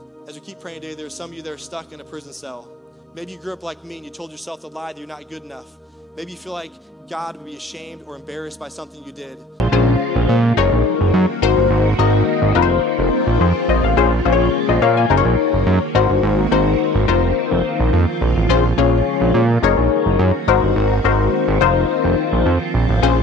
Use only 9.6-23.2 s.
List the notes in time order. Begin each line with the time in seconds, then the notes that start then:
Already playing: C#3 F3 G#3 A#3 F4
9.72 A#1 C#4 F4 G#4 C5
10.16 A#1
10.29 A#2
10.57 F#1 D#3 F#3 C#4 D#4 F#4 G#4 A#4 C#5
10.72 A#1
11.01 F#1
11.14 F#2
11.42 G#1 G#3 C4 D#4 F#4 A#4 C5
11.57 G1
11.70 G#1
11.99 G#1 D#4 F#4 A#4 D#5
12.42 G#1
12.55 F1 F3 C4 D#4 F4 A#4 B4
12.62 C5
12.99 F1
13.27 A#1
13.40 F2 G#4 C5
13.68 A#1 C5 D#5
13.83 A1 F5
13.97 A#1 C#3 G#3 C#4 F4 G#4 C5
14.25 A#1 C#4 F4 G#4 C5
14.32 C#5
14.69 A#1 C5 D#5
14.82 A#2 C#5 F5
14.97 F5 G#5
15.10 F#1 D#3 F#3 C#4 D#4 F#4 G#4 A#4 C5
15.17 C#5
15.25 A#1
15.53 F#1
15.67 F#2
15.95 G#1 G#3 C4 D#4 F#4 A#4 C5
16.10 G1
16.23 G#1
16.51 G#1 D#4 F#4 A#4 C5
16.95 G#1
17.08 F1 F3 D#4 F4 A#4 C5
17.51 F1
17.80 A#1
17.93 F2
18.21 A#1
18.36 A1
18.49 A#1 C#3 F3 G#3 C#4 F4 G#4 C5
18.78 A#1 C#4 F4 G#4 C#5
19.21 A#1
19.34 A#2
19.63 F#1 D#3 F#3 C#4 D#4 F#4 G#4 A#4 C#5
19.78 A#1
20.06 F#1
20.19 F#2
20.48 G#1 G#3 C4 D#4 F#4 A#4 C5
20.63 G1
20.76 G#1
21.04 G#1 D#4 F#4 A#4 C5
21.48 G#1
21.61 F1 F3 D#4 F4 A#4 C5
22.04 F1
22.33 A#1
22.46 F2
22.74 A#1
22.89 A1
23.02 A#1 C#3 G#3 A#3 C#4 F4 G#4 C5